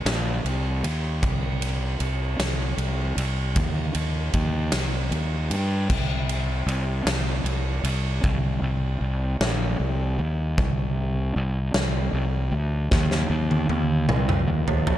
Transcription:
0.05 fingered electric bass A#1, snare, ride
0.45 fingered electric bass C2, ride
0.84 fingered electric bass D#2, ride
1.23 fingered electric bass C2, kick, ride
1.62 ride
2.00 fingered electric bass C2, ride
2.39 fingered electric bass C2, snare, ride
2.77 fingered electric bass C2, ride
3.17 fingered electric bass C2, ride
3.56 fingered electric bass D#2, kick, ride
3.95 fingered electric bass D#2, ride
4.33 fingered electric bass D#2, kick, ride
4.72 fingered electric bass C2, snare, ride
5.11 fingered electric bass D#2, ride
5.50 fingered electric bass G2, ride
5.90 fingered electric bass C2, kick, crash
6.29 ride
6.66 fingered electric bass C2, ride
7.05 fingered electric bass C2, snare, ride
7.44 fingered electric bass C2, ride
7.83 fingered electric bass C2, ride
8.23 fingered electric bass C2, kick
8.62 fingered electric bass C2
9.01 fingered electric bass C2
9.40 fingered electric bass A#1, snare
9.80 fingered electric bass C2
10.19 fingered electric bass D#2
10.58 fingered electric bass C2, kick
11.36 fingered electric bass C2
11.74 fingered electric bass C2, snare
12.13 fingered electric bass C2
12.52 fingered electric bass D2
12.91 fingered electric bass D#2, kick, snare
13.11 snare
13.30 fingered electric bass D#2
13.51 high tom
13.69 fingered electric bass D#2, high tom
14.09 fingered electric bass C2, mid tom
14.29 mid tom
14.48 fingered electric bass D#2
14.68 floor tom
14.87 fingered electric bass A#1, floor tom

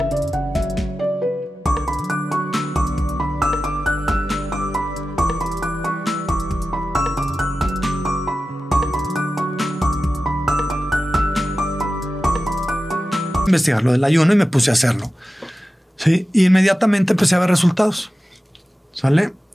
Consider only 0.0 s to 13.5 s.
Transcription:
Already playing: 808-style bass F#1, ambient pad F#3 F#4 B4 C#5
0.00 cross-stick
0.11 clean electric guitar C#3, felt piano D5, closed hi-hat
0.17 closed hi-hat
0.22 808-style bass F#2, closed hi-hat
0.28 closed hi-hat
0.33 808-style bass F#1, clean electric guitar C#3, felt piano F#5, closed hi-hat
0.55 808-style bass F#1, clean electric guitar F#3, felt piano E5, kick, snare, closed hi-hat
0.62 closed hi-hat
0.70 closed hi-hat
0.77 kick, snare
0.99 felt piano D5
1.22 felt piano B4
1.65 808-style bass B1, clean electric guitar D3, ambient pad B3 F#4 B4 D5, felt piano C#6, synth bell D6, kick, closed hi-hat
1.77 cross-stick
1.88 clean electric guitar D3, felt piano B5, closed hi-hat
1.93 closed hi-hat
1.99 808-style bass F#3, closed hi-hat
2.04 closed hi-hat
2.10 clean electric guitar D3, felt piano D6, synth bell F#6, closed hi-hat
2.31 clean electric guitar F#3, felt piano C#6, closed hi-hat
2.54 clean electric guitar D3, synth bell E6, snare, clap, closed hi-hat
2.76 808-style bass B1, clean electric guitar D3, felt piano C#6, synth bell D6, kick, closed hi-hat
2.87 closed hi-hat
2.98 808-style bass B1, kick, closed hi-hat
3.09 closed hi-hat
3.20 clean electric guitar D3, felt piano B5
3.42 808-style bass G1, clean electric guitar D3, ambient pad G3 G4 B4, synth bell D6, felt piano E6, closed hi-hat
3.53 cross-stick
3.64 clean electric guitar D3, felt piano D6, closed hi-hat
3.86 808-style bass G1, clean electric guitar D3, felt piano F#6, synth bell F#6, closed hi-hat
4.08 808-style bass G1, clean electric guitar G3, felt piano E6, kick, snare, closed hi-hat
4.30 clean electric guitar D3, synth bell E6, snare, clap, closed hi-hat
4.52 clean electric guitar D3, felt piano D6, synth bell D6
4.74 felt piano B5, closed hi-hat
4.96 clean electric guitar D3, closed hi-hat
5.18 808-style bass E1, clean electric guitar E3, ambient pad E3 E4, felt piano C#6, synth bell D6, kick, closed hi-hat
5.29 cross-stick
5.40 clean electric guitar E3, felt piano B5, closed hi-hat
5.46 closed hi-hat
5.52 closed hi-hat
5.57 closed hi-hat
5.62 clean electric guitar E3, felt piano D6, synth bell F#6, closed hi-hat
5.84 clean electric guitar G3, felt piano C#6, closed hi-hat
6.07 clean electric guitar E3, synth bell E6, snare, clap, closed hi-hat
6.29 808-style bass E1, clean electric guitar E3, felt piano C#6, synth bell D6, kick, closed hi-hat
6.40 closed hi-hat
6.51 808-style bass E1, kick, closed hi-hat
6.62 closed hi-hat
6.73 clean electric guitar E3, felt piano B5
6.95 808-style bass F#1, clean electric guitar C#3, ambient pad F#3 F#4 B4, synth bell C#6, felt piano E6, closed hi-hat
7.06 cross-stick
7.17 clean electric guitar C#3, felt piano D6, closed hi-hat
7.22 closed hi-hat
7.28 808-style bass F#2, closed hi-hat
7.34 closed hi-hat
7.39 808-style bass F#1, clean electric guitar C#3, synth bell E6, felt piano F#6, closed hi-hat
7.61 808-style bass F#1, clean electric guitar F#3, felt piano E6, kick, snare, closed hi-hat
7.68 closed hi-hat
7.76 closed hi-hat
7.83 clean electric guitar C#3, synth bell D6, snare, clap, closed hi-hat
8.05 clean electric guitar C#3, synth bell C#6, felt piano D6
8.27 felt piano B5
8.49 clean electric guitar C#3
8.71 808-style bass B1, clean electric guitar D3, ambient pad B3 D5, felt piano C#6, synth bell D6, kick, closed hi-hat
8.82 cross-stick
8.93 clean electric guitar D3, felt piano B5, closed hi-hat
8.99 closed hi-hat
9.04 808-style bass F#3, closed hi-hat
9.10 closed hi-hat
9.15 clean electric guitar D3, felt piano D6, synth bell F#6, closed hi-hat
9.37 clean electric guitar F#3, felt piano C#6, closed hi-hat
9.60 clean electric guitar D3, synth bell E6, snare, clap, closed hi-hat
9.81 808-style bass B1, clean electric guitar D3, felt piano C#6, synth bell D6, kick, closed hi-hat
9.93 closed hi-hat
10.04 808-style bass B1, kick, closed hi-hat
10.15 closed hi-hat
10.26 clean electric guitar D3, felt piano B5
10.48 808-style bass G1, clean electric guitar D3, ambient pad G3 G4 B4, synth bell D6, felt piano E6, closed hi-hat
10.59 cross-stick
10.70 clean electric guitar D3, felt piano D6, closed hi-hat
10.92 808-style bass G1, clean electric guitar D3, felt piano F#6, synth bell F#6, closed hi-hat
11.14 808-style bass G1, clean electric guitar G3, felt piano E6, kick, snare, closed hi-hat
11.36 clean electric guitar D3, synth bell E6, snare, clap, closed hi-hat
11.58 clean electric guitar D3, felt piano D6, synth bell D6
11.80 felt piano B5, closed hi-hat
12.02 clean electric guitar D3, closed hi-hat
12.24 808-style bass E1, clean electric guitar E3, ambient pad E3 E4 G4, felt piano C#6, synth bell D6, kick, closed hi-hat
12.35 cross-stick
12.46 clean electric guitar E3, felt piano B5, closed hi-hat
12.52 closed hi-hat
12.57 closed hi-hat
12.63 closed hi-hat
12.68 clean electric guitar E3, felt piano D6, synth bell F#6, closed hi-hat
12.90 clean electric guitar G3, felt piano C#6, closed hi-hat
13.12 clean electric guitar E3, synth bell E6, snare, clap, closed hi-hat
13.35 808-style bass E1, clean electric guitar E3, felt piano C#6, synth bell D6, kick, closed hi-hat

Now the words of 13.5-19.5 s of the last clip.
investigar lo del ayuno y me puse a hacerlo. ¿sí? Y inmediatamente empecé a ver resultados. ¿Sale?